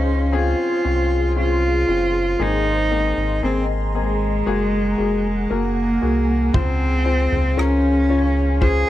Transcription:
0.00 0.55 C#2 medium
0.00 2.42 C#3 soft
0.00 2.42 G#3 medium
0.00 0.32 C4 medium
0.00 0.33 C#4 medium
0.00 0.35 C#4 medium
0.00 2.42 D#4 medium
0.00 0.85 F4 medium
0.00 8.89 G#4 medium
0.00 2.36 C5 medium
0.00 2.42 C5 medium
0.00 2.36 F5 medium
0.00 2.37 C6 medium
0.32 0.82 C4 medium
0.32 0.82 C#4 medium
0.32 1.37 F4 medium
0.32 0.82 G#4 medium
0.84 1.85 C2 medium
0.84 1.34 C4 medium
0.84 1.34 C#4 soft
0.84 1.34 F4 medium
1.36 1.86 C4 medium
1.36 1.86 C#4 medium
1.36 1.86 F4 medium
1.36 2.42 F4 medium
1.88 2.36 F#1 medium
1.88 2.37 C4 medium
1.88 2.37 C#4 soft
1.88 2.38 F4 medium
2.39 3.13 G#1 loud
2.39 3.91 G#2 soft
2.39 2.89 A#3 medium
2.39 2.89 C4 medium
2.39 3.44 D#4 medium
2.39 2.89 G#4 medium
2.39 4.44 D#5 medium
2.39 6.50 A#5 medium
2.39 4.44 C6 medium
2.91 3.40 A#3 medium
2.91 3.41 C4 medium
2.91 3.41 D#4 medium
3.17 3.41 G#1 medium
3.43 4.43 G#1 medium
3.43 3.92 A#3 medium
3.43 3.92 C4 medium
3.43 3.64 C4 medium
3.43 3.92 G#4 medium
3.95 5.53 G#3 medium
3.95 4.44 A#3 medium
3.95 4.44 C4 medium
3.95 4.44 G#4 medium
4.46 4.95 F#1 medium
4.46 4.96 A#3 medium
4.46 4.96 F#4 medium
4.46 4.96 G#4 medium
4.46 6.52 F#5 medium
4.46 8.89 G#5 medium
4.98 5.47 F1 medium
4.98 5.48 A#3 medium
4.98 5.48 F#4 soft
4.98 5.48 G#4 medium
5.50 5.99 F#1 medium
5.50 5.99 A#3 medium
5.50 6.56 A#3 medium
5.50 6.00 F#4 medium
5.50 6.00 A#4 medium
6.02 6.51 C2 medium
6.02 6.51 A#3 medium
6.02 6.51 F#4 medium
6.02 6.52 G#4 medium
6.54 7.28 C#2 loud
6.54 8.06 C#3 medium
6.54 7.03 C4 medium
6.54 7.60 C4 medium
6.54 7.03 F4 medium
6.54 7.04 C5 medium
6.54 8.89 F5 medium
6.54 8.89 C6 medium
6.54 kick medium
6.54 floor tom loud
7.05 7.55 C4 medium
7.05 7.55 F4 medium
7.05 7.55 C5 medium
7.32 7.56 C#2 medium
7.32 floor tom medium
7.57 8.84 C#2 medium
7.57 8.07 C#4 medium
7.57 8.62 C#4 medium
7.57 8.07 F4 medium
7.57 8.07 A#4 medium
7.57 cross-stick medium
8.09 8.59 C#4 medium
8.09 8.59 F4 medium
8.09 8.59 C#5 medium
8.61 8.89 C#4 medium
8.61 8.89 F4 medium
8.61 8.89 G#4 medium
8.61 8.89 C5 loud
8.61 kick medium
8.61 floor tom medium

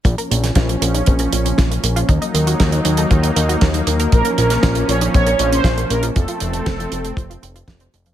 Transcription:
0.05 0.15 A#1 loud
0.05 2.07 F3 medium
0.05 0.16 A#3 medium
0.05 6.12 A#3 medium
0.05 2.07 C#4 medium
0.05 kick loud
0.05 closed hi-hat medium
0.18 0.25 A#4 medium
0.18 closed hi-hat soft
0.31 0.51 A#1 medium
0.31 0.42 A#2 medium
0.31 closed hi-hat medium
0.44 0.50 C#4 medium
0.44 snare soft
0.44 closed hi-hat soft
0.55 0.76 A#1 loud
0.55 0.68 F4 medium
0.55 kick medium
0.55 snare loud
0.55 closed hi-hat medium
0.69 0.76 A#3 medium
0.69 closed hi-hat medium
0.82 1.02 A#1 medium
0.82 0.88 A#3 medium
0.82 closed hi-hat loud
0.94 1.05 D#4 medium
0.94 closed hi-hat soft
1.06 1.28 A#1 loud
1.06 1.18 C4 medium
1.06 kick medium
1.06 closed hi-hat medium
1.19 1.26 A#4 medium
1.19 closed hi-hat medium
1.33 1.53 A#1 medium
1.33 1.44 A#2 medium
1.33 closed hi-hat medium
1.45 1.52 C#4 medium
1.45 closed hi-hat medium
1.58 1.79 A#1 loud
1.58 1.70 F4 medium
1.58 kick medium
1.58 snare loud
1.58 closed hi-hat medium
1.71 1.77 A#3 medium
1.71 closed hi-hat medium
1.83 2.04 A#1 medium
1.83 1.90 A#3 medium
1.83 closed hi-hat loud
1.96 2.07 F4 loud
1.96 closed hi-hat medium
2.09 2.19 D#2 loud
2.09 4.10 F#3 medium
2.09 2.20 D#4 medium
2.09 4.10 D#4 medium
2.09 kick loud
2.09 closed hi-hat medium
2.22 2.28 D#5 medium
2.22 closed hi-hat soft
2.34 2.55 D#2 medium
2.34 2.45 D#3 medium
2.34 closed hi-hat loud
2.47 2.54 F#4 medium
2.47 closed hi-hat medium
2.60 2.80 D#2 loud
2.60 2.72 A#4 medium
2.60 kick loud
2.60 snare loud
2.60 closed hi-hat medium
2.72 2.79 D#4 medium
2.72 closed hi-hat medium
2.85 3.06 D#2 medium
2.85 2.92 D#4 medium
2.85 closed hi-hat medium
2.97 3.09 A4 medium
2.97 closed hi-hat medium
3.11 3.31 D#2 loud
3.11 3.22 F4 medium
3.11 kick loud
3.11 closed hi-hat medium
3.23 3.30 D#5 medium
3.23 closed hi-hat medium
3.36 3.56 D#2 medium
3.36 3.47 D#3 medium
3.36 closed hi-hat loud
3.49 3.55 F#4 medium
3.49 closed hi-hat medium
3.61 3.82 D#2 loud
3.61 3.74 A#4 medium
3.61 kick loud
3.61 snare loud
3.61 closed hi-hat medium
3.74 3.81 D#4 medium
3.74 closed hi-hat medium
3.87 4.07 D#2 medium
3.87 3.94 D#4 medium
3.87 closed hi-hat medium
4.00 4.11 A#4 loud
4.00 closed hi-hat medium
4.12 4.23 A#1 loud
4.12 8.14 F3 medium
4.12 4.23 A#3 medium
4.12 6.14 C#4 medium
4.12 4.37 A#4 loud
4.12 kick loud
4.12 closed hi-hat medium
4.25 4.32 A#4 medium
4.25 closed hi-hat medium
4.38 4.58 A#1 medium
4.38 4.49 A#2 medium
4.38 4.90 A#4 loud
4.38 closed hi-hat medium
4.50 4.57 C#4 medium
4.50 snare soft
4.50 closed hi-hat medium
4.63 4.84 A#1 loud
4.63 4.75 F4 loud
4.63 kick loud
4.63 snare loud
4.63 closed hi-hat medium
4.75 4.82 A#3 medium
4.75 closed hi-hat medium
4.88 5.09 A#1 medium
4.88 4.95 A#3 medium
4.88 5.00 C#5 loud
4.88 closed hi-hat medium
5.01 5.12 D#4 medium
5.01 closed hi-hat medium
5.14 5.35 A#1 medium
5.14 5.25 C4 medium
5.14 5.50 C#5 loud
5.14 kick loud
5.14 closed hi-hat medium
5.27 5.33 A#4 medium
5.27 closed hi-hat medium
5.39 5.60 A#1 medium
5.39 5.50 A#2 medium
5.39 closed hi-hat medium
5.52 5.59 C#4 medium
5.52 5.92 C5 loud
5.52 closed hi-hat medium
5.64 5.85 A#1 loud
5.64 5.77 F4 medium
5.64 kick loud
5.64 snare loud
5.64 closed hi-hat medium
5.77 5.84 A#3 medium
5.77 closed hi-hat medium
5.90 6.11 A#1 medium
5.90 5.97 A#3 medium
5.90 6.02 A#4 medium
5.90 closed hi-hat medium
6.03 6.14 F4 loud
6.03 closed hi-hat medium
6.16 6.26 F1 loud
6.16 6.27 F3 medium
6.16 8.14 A3 medium
6.16 8.14 C4 medium
6.16 7.64 A4 loud
6.16 kick loud
6.16 closed hi-hat medium
6.28 6.35 F4 medium
6.28 closed hi-hat medium
6.40 6.62 F1 medium
6.40 6.52 F2 medium
6.40 closed hi-hat medium
6.53 6.60 A3 medium
6.53 closed hi-hat medium
6.66 6.87 F1 loud
6.66 6.79 C4 loud
6.66 kick loud
6.66 snare loud
6.66 closed hi-hat medium
6.79 6.86 F3 medium
6.79 closed hi-hat soft
6.92 7.12 F1 medium
6.92 6.99 F3 medium
6.92 closed hi-hat medium
7.05 7.16 A3 medium
7.05 closed hi-hat medium
7.17 7.38 F1 medium
7.17 7.28 F3 medium
7.17 kick loud
7.17 closed hi-hat medium
7.30 7.37 F4 medium
7.30 closed hi-hat soft
7.43 7.63 F1 medium
7.43 7.54 C4 medium
7.43 closed hi-hat medium
7.55 7.66 F4 medium
7.55 closed hi-hat soft
7.68 7.88 F1 loud
7.68 7.79 F3 loud
7.68 kick loud
7.68 snare loud
7.68 closed hi-hat medium
7.80 7.93 C4 medium
7.80 closed hi-hat medium
7.94 8.14 F1 medium
7.94 8.05 A3 medium
7.94 closed hi-hat medium
8.06 8.14 F3 loud
8.06 closed hi-hat soft

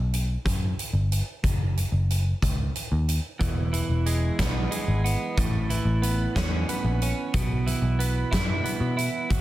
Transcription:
0.00 0.36 B1 medium
0.14 closed hi-hat medium
0.45 0.72 F#2 medium
0.45 kick medium
0.45 closed hi-hat medium
0.79 closed hi-hat medium
0.93 1.20 G1 medium
1.12 closed hi-hat medium
1.43 1.84 F#1 medium
1.43 kick loud
1.43 closed hi-hat medium
1.77 closed hi-hat soft
1.92 2.33 F#1 medium
2.10 closed hi-hat soft
2.42 2.69 C#2 medium
2.42 kick medium
2.42 closed hi-hat medium
2.76 closed hi-hat medium
2.92 3.18 D#2 medium
3.09 closed hi-hat medium
3.39 3.81 E1 medium
3.39 5.04 E2 medium
3.39 kick loud
3.39 closed hi-hat medium
3.73 5.70 E3 medium
3.73 closed hi-hat medium
3.89 4.30 E1 medium
4.06 4.70 G#3 medium
4.06 closed hi-hat medium
4.39 4.66 B1 medium
4.39 5.04 B3 medium
4.39 kick medium
4.39 snare loud
4.39 closed hi-hat medium
4.71 5.37 G#3 medium
4.71 closed hi-hat medium
4.88 5.15 G#1 medium
5.04 5.41 B3 medium
5.04 closed hi-hat medium
5.37 5.78 A1 medium
5.37 7.02 A2 medium
5.37 kick loud
5.37 closed hi-hat medium
5.70 7.34 E3 medium
5.70 closed hi-hat medium
5.85 6.26 A1 medium
6.02 6.68 B3 medium
6.02 closed hi-hat medium
6.36 6.63 E2 loud
6.36 7.01 C#4 medium
6.36 kick medium
6.36 snare loud
6.36 closed hi-hat medium
6.69 7.34 B3 medium
6.69 closed hi-hat medium
6.84 7.11 A#1 medium
7.02 7.35 C#4 medium
7.02 closed hi-hat medium
7.34 7.75 B1 medium
7.34 8.98 B2 medium
7.34 kick medium
7.34 closed hi-hat medium
7.66 9.29 E3 medium
7.66 closed hi-hat soft
7.82 8.23 B1 medium
7.99 8.63 B3 medium
7.99 closed hi-hat medium
8.31 8.59 F#2 medium
8.31 8.96 E4 medium
8.31 kick medium
8.31 snare loud
8.31 closed hi-hat medium
8.64 9.30 B3 medium
8.64 closed hi-hat medium
8.80 9.08 B2 medium
8.97 9.30 E4 medium
8.97 closed hi-hat medium
9.30 9.40 F#1 medium
9.30 9.40 F#3 medium
9.30 kick loud
9.30 closed hi-hat medium

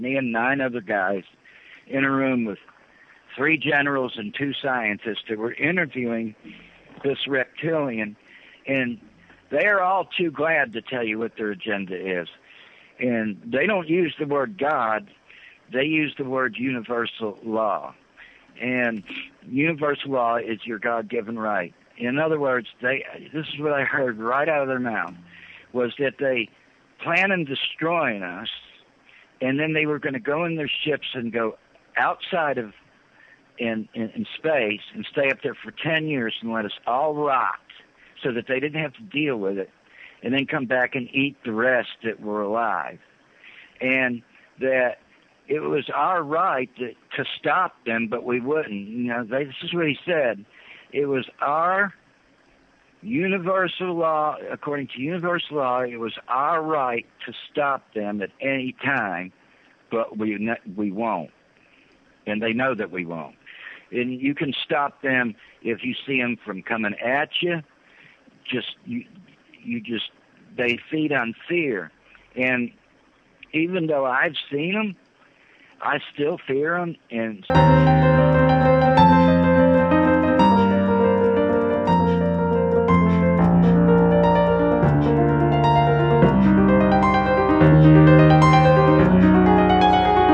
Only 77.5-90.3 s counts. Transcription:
77.55 78.92 D#2 medium
77.55 77.80 A#5 medium
77.67 77.85 C4 medium
77.71 77.96 C5 medium
77.87 78.12 G5 medium
78.03 78.28 C5 medium
78.15 78.33 C4 medium
78.15 78.34 D5 soft
78.34 78.57 C4 medium
78.34 78.59 C5 medium
78.49 78.74 G5 medium
78.61 78.80 C4 medium
78.65 78.90 C5 medium
78.81 78.97 C4 medium
78.81 78.97 G5 medium
78.97 80.36 F2 medium
78.97 79.22 A5 medium
79.08 79.27 C4 medium
79.08 79.37 C5 medium
79.28 79.53 D#5 medium
79.44 79.69 C5 medium
79.55 79.74 C4 medium
79.55 79.75 D5 medium
79.74 80.00 C5 medium
79.79 79.98 C4 medium
79.91 80.10 D#4 medium
79.91 80.17 D#5 medium
80.03 80.22 C4 medium
80.03 80.33 C5 medium
80.23 80.39 D#5 medium
80.28 80.40 C4 medium
80.39 81.83 G2 medium
80.39 80.65 A#5 medium
80.51 80.71 A#3 medium
80.51 80.81 A#4 medium
80.71 80.97 D5 medium
80.88 81.14 A#4 medium
81.00 81.19 A#3 soft
81.04 81.20 C5 soft
81.21 81.44 A#3 soft
81.21 81.47 A#4 soft
81.36 81.56 D4 medium
81.36 81.63 D5 medium
81.49 81.69 A#3 soft
81.54 81.80 A#4 medium
81.70 81.87 D5 medium
81.75 81.87 A#3 soft
81.87 82.85 F2 medium
81.87 82.14 A#5 medium
82.00 82.20 A#3 soft
82.04 82.31 A#4 soft
82.21 82.48 D5 soft
82.39 82.65 A#4 medium
82.51 82.71 A#3 soft
82.51 82.72 C5 soft
82.72 82.89 A#3 soft
82.72 82.89 A#4 soft
82.88 83.37 F2 medium
82.88 83.15 C6 medium
83.01 83.21 A3 soft
83.06 83.33 A4 soft
83.22 83.39 C5 medium
83.38 84.79 A#1 medium
83.51 83.71 F2 soft
83.64 83.83 A#3 medium
83.75 83.95 D4 medium
83.88 84.07 A#4 medium
83.99 84.18 D4 medium
84.11 84.31 D5 medium
84.23 84.43 A#5 medium
84.35 84.54 D5 medium
84.47 84.66 A#4 medium
84.59 84.78 D4 medium
84.71 84.83 A#3 medium
84.83 86.19 D2 medium
84.95 85.13 D3 soft
85.06 85.25 A#3 medium
85.18 85.37 F4 medium
85.29 85.48 A#4 medium
85.40 85.60 F4 medium
85.52 85.71 F5 medium
85.64 85.83 A#5 medium
85.76 85.95 F5 medium
85.87 86.06 A#4 medium
85.99 86.18 F4 medium
86.11 86.23 A#3 medium
86.22 87.57 C2 medium
86.34 86.53 G2 medium
86.45 86.64 D#4 medium
86.57 86.76 G4 medium
86.68 86.88 C5 medium
86.80 86.99 D#5 medium
86.92 87.11 G5 medium
87.03 87.22 C6 medium
87.14 87.33 G5 medium
87.26 87.45 C5 medium
87.37 87.56 G4 medium
87.49 87.61 D#4 medium
87.61 88.95 D#2 medium
87.72 87.91 D#3 medium
87.84 88.03 D#4 medium
87.95 88.14 G4 medium
88.07 88.26 C5 medium
88.19 88.37 D#5 medium
88.30 88.49 G5 medium
88.42 88.60 C6 loud
88.53 88.72 G5 medium
88.65 88.83 C5 medium
88.77 88.95 G4 medium
88.87 88.99 D#4 medium
88.99 90.34 B1 medium
89.11 89.29 F#2 medium
89.23 89.41 D#4 medium
89.34 89.53 F#4 medium
89.46 89.65 G#4 medium
89.58 89.77 D#5 medium
89.70 89.88 F#5 medium
89.81 90.00 G#5 medium
89.93 90.12 F#5 medium
90.05 90.24 G#4 medium
90.16 90.34 F#4 medium
90.28 90.34 D#4 medium

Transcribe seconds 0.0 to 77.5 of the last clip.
Me and nine other guys in a room with three generals and two scientists that were interviewing this reptilian, and they are all too glad to tell you what their agenda is. And they don't use the word God, they use the word universal law. And universal law is your God given right. In other words, they this is what I heard right out of their mouth was that they plan on destroying us and then they were going to go in their ships and go outside of in, in, in space and stay up there for 10 years and let us all rot so that they didn't have to deal with it and then come back and eat the rest that were alive. And that it was our right to, to stop them, but we wouldn't. You know, they, this is what he said. It was our universal law, according to universal law, it was our right to stop them at any time, but we we won't, and they know that we won't. And you can stop them if you see them from coming at you. Just you, you just they feed on fear, and even though I've seen them, I still fear them, and